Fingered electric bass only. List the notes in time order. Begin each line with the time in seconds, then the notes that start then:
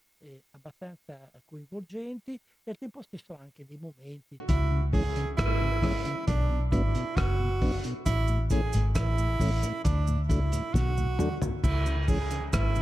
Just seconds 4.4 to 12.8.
4.49 C#2
5.39 G#1
6.28 B1
6.73 G#1
7.17 F#1
8.07 A1
8.74 G#1
8.96 A1
9.40 A1
9.86 D2
10.30 C#2
10.74 B1
11.64 C#2
12.53 G#1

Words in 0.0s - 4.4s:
eh, abbastanza coinvolgenti e al tempo stesso anche dei momenti